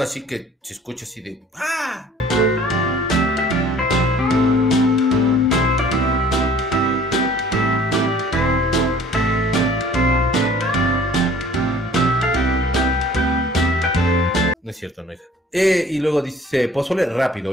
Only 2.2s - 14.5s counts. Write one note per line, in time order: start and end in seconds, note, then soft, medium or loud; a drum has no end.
2.20 2.32 A5 loud
2.30 2.64 A1 medium
2.30 2.42 D3 medium
2.30 2.42 A3 medium
2.30 2.42 C4 medium
2.30 2.42 F#4 medium
2.30 2.56 F#4 medium
2.30 2.43 A4 medium
2.30 2.59 C5 medium
2.30 kick soft
2.30 snare medium
2.30 hi-hat pedal medium
2.30 ride medium
2.57 3.07 F4 medium
2.57 3.11 D5 loud
2.70 3.02 G1 medium
2.70 2.93 C3 medium
2.70 2.93 F3 medium
2.70 2.93 C4 medium
2.70 2.93 D4 medium
2.70 2.93 G4 medium
2.70 kick soft
2.70 ride medium
3.09 3.44 D2 medium
3.09 3.22 C3 medium
3.09 3.22 F3 medium
3.09 3.22 C4 medium
3.09 3.22 D4 medium
3.09 3.22 G4 medium
3.09 3.36 G4 medium
3.09 3.36 E5 medium
3.09 kick soft
3.09 snare medium
3.09 hi-hat pedal medium
3.09 ride medium
3.37 3.50 G4 medium
3.37 3.51 E5 medium
3.37 ride soft
3.50 3.85 C2 medium
3.50 3.73 C3 medium
3.50 3.73 F3 medium
3.50 3.73 C4 medium
3.50 3.74 D4 medium
3.50 3.58 F4 medium
3.50 3.73 G4 medium
3.50 3.59 D5 loud
3.50 kick soft
3.50 ride medium
3.79 4.15 E4 medium
3.79 4.16 C5 medium
3.90 4.25 B1 medium
3.90 4.02 C3 medium
3.90 4.03 F3 medium
3.90 4.03 C4 medium
3.90 4.03 D4 medium
3.90 4.03 G4 medium
3.90 kick soft
3.90 snare medium
3.90 hi-hat pedal medium
3.90 ride medium
4.18 5.48 C4 medium
4.18 5.56 A4 medium
4.30 4.95 A1 medium
4.30 4.53 E3 medium
4.30 4.53 G3 medium
4.30 4.53 C4 medium
4.30 4.54 E4 medium
4.30 4.54 A4 medium
4.30 kick soft
4.30 ride medium
4.70 4.83 E3 medium
4.70 4.83 G3 medium
4.70 4.83 C4 medium
4.70 4.83 E4 medium
4.70 4.83 A4 medium
4.70 kick soft
4.70 snare medium
4.70 hi-hat pedal medium
4.70 ride medium
4.98 ride soft
5.11 5.45 A1 medium
5.11 5.34 E3 medium
5.11 5.34 G3 medium
5.11 5.34 C4 medium
5.11 5.34 E4 medium
5.11 5.34 A4 medium
5.11 kick soft
5.11 ride medium
5.51 5.85 B1 medium
5.51 5.63 E3 medium
5.51 5.63 G3 medium
5.51 5.64 C4 medium
5.51 5.64 E4 medium
5.51 5.77 E4 medium
5.51 5.64 A4 medium
5.51 5.79 C5 medium
5.51 kick soft
5.51 snare medium
5.51 hi-hat pedal medium
5.51 ride medium
5.78 5.91 F4 medium
5.78 5.93 D5 medium
5.78 ride soft
5.91 6.56 C2 medium
5.91 6.15 C3 medium
5.91 6.15 G3 medium
5.91 6.15 B3 medium
5.91 6.15 E4 medium
5.91 6.15 G4 medium
5.91 6.30 G4 medium
5.91 6.32 E5 medium
5.91 kick soft
5.91 ride medium
6.31 6.44 C3 medium
6.31 6.44 G3 medium
6.31 6.44 B3 medium
6.31 6.44 E4 medium
6.31 6.44 G4 medium
6.31 6.70 G4 medium
6.31 6.71 E5 medium
6.31 kick soft
6.31 snare medium
6.31 hi-hat pedal medium
6.31 ride medium
6.59 ride soft
6.71 7.36 G1 medium
6.71 6.95 C3 medium
6.71 6.95 G3 medium
6.71 6.95 B3 medium
6.71 6.95 E4 medium
6.71 7.09 G4 medium
6.71 6.95 G4 medium
6.71 7.14 E5 loud
6.71 kick soft
6.71 ride medium
7.11 7.24 C3 medium
7.11 7.24 G3 medium
7.11 7.24 B3 medium
7.11 7.24 E4 medium
7.11 7.24 G4 medium
7.11 7.50 B4 medium
7.11 7.54 G5 medium
7.11 kick soft
7.11 snare medium
7.11 hi-hat pedal medium
7.11 ride medium
7.39 ride soft
7.51 8.16 A1 medium
7.51 7.75 E3 medium
7.51 7.75 G3 medium
7.51 7.75 C4 medium
7.51 7.75 E4 medium
7.51 7.90 G4 medium
7.51 7.75 A4 medium
7.51 7.90 E5 medium
7.51 kick soft
7.51 ride medium
7.91 8.04 E3 medium
7.91 8.04 G3 medium
7.91 8.04 C4 medium
7.91 8.04 E4 medium
7.91 8.30 G4 medium
7.91 8.04 A4 medium
7.91 8.35 D5 medium
7.91 kick soft
7.91 snare medium
7.91 hi-hat pedal soft
7.91 ride medium
8.19 ride soft
8.32 8.97 E1 medium
8.32 8.55 E3 medium
8.32 8.56 G3 medium
8.32 8.55 C4 medium
8.32 8.56 E4 medium
8.32 8.96 E4 medium
8.32 8.56 A4 medium
8.32 8.96 C5 medium
8.32 kick soft
8.32 ride medium
8.72 8.85 E3 medium
8.72 8.85 G3 medium
8.72 8.85 C4 medium
8.72 8.85 E4 medium
8.72 8.85 A4 medium
8.72 kick soft
8.72 snare medium
8.72 hi-hat pedal medium
8.72 ride medium
9.00 ride soft
9.13 9.77 A1 medium
9.13 9.36 C3 medium
9.13 9.36 F3 soft
9.13 9.36 C4 medium
9.13 9.36 D4 medium
9.13 9.36 A4 medium
9.13 9.51 A4 medium
9.13 9.51 E5 loud
9.13 kick soft
9.13 ride medium
9.53 9.65 C3 medium
9.53 9.65 F3 medium
9.53 9.66 C4 medium
9.53 9.66 D4 medium
9.53 9.91 F4 medium
9.53 9.66 A4 medium
9.53 9.95 D5 medium
9.53 kick soft
9.53 snare medium
9.53 hi-hat pedal medium
9.53 ride medium
9.81 ride soft
9.93 10.28 B1 medium
9.93 10.16 C3 medium
9.93 10.16 F3 medium
9.93 10.17 C4 medium
9.93 10.17 D4 medium
9.93 10.32 F4 medium
9.93 10.17 A4 medium
9.93 10.36 C5 medium
9.93 kick soft
9.93 ride medium
10.33 10.68 A1 medium
10.33 10.45 C3 medium
10.33 10.46 F3 medium
10.33 10.46 C4 medium
10.33 10.46 D4 medium
10.33 10.59 D4 medium
10.33 10.46 A4 medium
10.33 10.62 B4 medium
10.33 kick soft
10.33 snare medium
10.33 hi-hat pedal medium
10.33 ride medium
10.60 11.91 F4 medium
10.60 11.91 D5 medium
10.60 ride soft
10.74 11.38 G1 medium
10.74 10.97 C3 medium
10.74 10.97 F3 medium
10.74 10.97 C4 medium
10.74 10.97 D4 medium
10.74 10.97 G4 medium
10.74 kick soft
10.74 ride medium
11.14 11.26 C3 medium
11.14 11.26 F3 medium
11.14 11.26 C4 medium
11.14 11.26 D4 medium
11.14 11.26 G4 medium
11.14 kick soft
11.14 snare medium
11.14 hi-hat pedal medium
11.14 ride medium
11.41 ride soft
11.54 11.88 A1 medium
11.54 11.77 C3 medium
11.54 11.77 F3 medium
11.54 11.77 C4 medium
11.54 11.77 D4 medium
11.54 11.77 G4 medium
11.54 kick soft
11.54 ride medium
11.93 12.28 B1 medium
11.93 12.06 C3 medium
11.93 12.06 F3 medium
11.93 12.06 C4 medium
11.93 12.06 D4 medium
11.93 12.06 G4 medium
11.93 12.20 G4 medium
11.93 12.20 E5 medium
11.93 kick soft
11.93 snare medium
11.93 hi-hat pedal medium
11.93 ride medium
12.21 12.34 A4 medium
12.21 12.36 F5 medium
12.21 ride soft
12.34 12.98 C2 medium
12.34 12.57 C3 medium
12.34 12.57 G3 medium
12.34 12.57 B3 medium
12.34 12.57 E4 medium
12.34 12.57 G4 medium
12.34 12.72 B4 medium
12.34 12.75 G5 medium
12.34 kick soft
12.34 ride medium
12.74 12.86 C3 medium
12.74 12.86 G3 medium
12.74 12.87 B3 medium
12.74 12.87 E4 medium
12.74 12.87 G4 medium
12.74 13.13 B4 medium
12.74 13.13 G5 medium
12.74 kick soft
12.74 snare medium
12.74 hi-hat pedal medium
12.74 ride medium
13.01 ride soft
13.14 13.49 D2 medium
13.14 13.37 C3 medium
13.14 13.37 G3 medium
13.14 13.38 B3 medium
13.14 13.38 E4 medium
13.14 13.38 G4 medium
13.14 13.53 B4 medium
13.14 13.57 G5 medium
13.14 kick soft
13.14 ride medium
13.55 13.89 E2 medium
13.55 13.67 C3 medium
13.55 13.67 G3 medium
13.55 13.67 B3 medium
13.55 13.67 E4 medium
13.55 13.67 G4 medium
13.55 13.81 G4 medium
13.55 13.84 E5 medium
13.55 kick soft
13.55 snare medium
13.55 hi-hat pedal medium
13.55 ride medium
13.81 13.95 B4 medium
13.81 13.96 G5 medium
13.81 ride soft
13.94 14.27 F2 medium
13.94 14.18 F3 soft
13.94 14.18 C4 medium
13.94 14.18 D4 medium
13.94 14.18 A4 medium
13.94 14.33 C5 medium
13.94 14.35 A5 medium
13.94 kick soft
13.94 ride medium
14.34 14.54 D2 medium
14.34 14.47 F3 medium
14.34 14.47 C4 medium
14.34 14.47 D4 medium
14.34 14.47 A4 medium
14.34 14.54 C5 medium
14.34 14.54 A5 medium
14.34 kick soft
14.34 snare medium
14.34 hi-hat pedal medium
14.34 ride medium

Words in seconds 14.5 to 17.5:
No es cierto, no hija. Eh, y luego dice, pozole rápido,